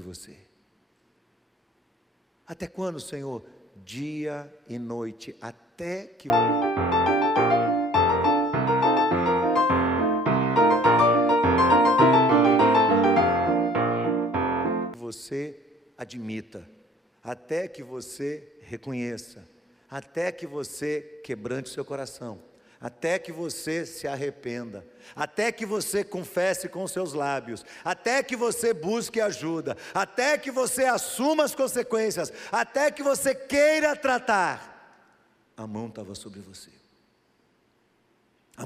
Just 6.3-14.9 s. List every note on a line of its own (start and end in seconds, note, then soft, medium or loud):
6.30 6.44 A#1 medium
6.30 6.45 A#2 medium
6.30 6.57 A5 medium
6.34 6.62 A4 medium
6.48 6.64 D4 soft
6.48 6.65 F4 soft
6.62 6.91 G4 soft
6.62 6.86 G5 medium
6.76 7.03 F1 medium
6.76 7.02 F2 medium
6.92 7.07 A4 medium
6.92 7.07 A5 medium
7.06 7.23 D4 soft
7.06 7.24 F4 soft
7.06 7.21 G4 medium
7.06 7.22 G5 medium
7.22 7.37 A4 medium
7.22 7.37 A5 medium
7.36 7.62 A#1 medium
7.36 7.62 A#2 medium
7.36 7.51 G4 medium
7.36 7.51 G5 medium
7.50 7.65 F4 medium
7.50 7.92 F5 medium
7.66 7.82 D4 soft
7.66 7.82 F4 soft
7.94 8.19 F1 medium
7.94 8.20 F2 medium
7.94 8.09 A4 medium
7.94 8.09 A5 medium
8.09 8.24 A#4 medium
8.09 8.24 A#5 medium
8.24 8.41 D4 soft
8.24 8.41 F4 soft
8.24 8.65 A4 medium
8.24 8.59 A5 medium
8.53 8.78 C2 medium
8.53 8.78 C3 medium
8.67 8.82 A#4 medium
8.67 8.82 A#5 medium
8.82 8.99 C4 soft
8.82 9.00 D#4 soft
8.82 8.99 F4 soft
8.82 8.96 A4 medium
8.82 8.95 A5 medium
8.97 9.25 A4 medium
8.97 9.24 A5 medium
9.11 9.36 F2 medium
9.11 9.36 F3 medium
9.26 9.54 A#4 medium
9.26 9.54 A#5 medium
9.42 9.58 C4 soft
9.42 9.58 D#4 soft
9.42 9.58 F4 medium
9.55 10.53 C5 medium
9.55 10.53 C6 medium
9.69 9.94 F1 medium
9.69 9.94 F2 medium
9.98 10.14 A3 medium
9.98 10.15 D#4 medium
9.98 10.15 F4 soft
10.26 10.51 C2 medium
10.26 10.52 C3 medium
10.56 10.73 A3 medium
10.56 10.73 D#4 medium
10.56 10.73 F4 medium
10.56 10.70 A#4 medium
10.56 10.71 A#5 medium
10.70 10.85 C5 medium
10.70 10.85 C6 medium
10.84 11.10 A#1 medium
10.84 11.10 A#2 medium
10.84 10.99 A#4 medium
10.84 10.99 A#5 loud
10.99 11.27 D5 medium
10.99 11.27 D6 loud
11.14 11.30 A#3 soft
11.14 11.30 D4 soft
11.14 11.31 F4 medium
11.29 11.57 A#4 medium
11.29 11.52 A#5 medium
11.43 11.68 F1 medium
11.43 11.68 F2 medium
11.58 11.72 C5 medium
11.58 11.73 C6 loud
11.70 11.87 A#3 medium
11.70 11.87 D4 medium
11.70 11.88 F4 medium
11.70 11.86 A#4 medium
11.70 11.86 A#5 loud
11.85 12.00 C5 medium
11.85 12.01 C6 loud
11.98 12.23 C3 medium
11.98 12.25 E4 medium
11.98 12.14 A#4 medium
11.98 12.15 A#5 loud
12.13 12.43 A4 medium
12.13 12.38 A5 medium
12.29 12.53 A#2 medium
12.29 12.54 D4 medium
12.45 12.59 G4 medium
12.45 12.60 G5 medium
12.59 12.83 A2 medium
12.59 12.84 C4 medium
12.59 12.74 A#4 medium
12.59 12.74 A#5 loud
12.75 13.02 A4 medium
12.75 12.98 A5 medium
12.88 13.12 G2 medium
12.88 13.13 A#3 medium
13.04 13.18 G4 medium
13.04 13.18 G5 medium
13.16 13.42 F1 medium
13.16 13.42 F2 medium
13.16 14.94 F4 medium
13.16 14.81 F5 medium
13.47 13.63 F3 soft
13.47 13.63 A#3 soft
13.47 13.63 D4 medium
13.75 14.01 A#1 medium
13.75 14.01 A#2 medium
14.04 14.21 F3 soft
14.04 14.21 A#3 soft
14.04 14.22 D4 soft
14.34 14.59 F1 medium
14.34 14.60 F2 medium
14.65 14.81 F3 soft
14.65 14.81 A3 soft
14.65 14.81 C4 soft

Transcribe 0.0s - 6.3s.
você. Até quando, Senhor? Dia e noite, até que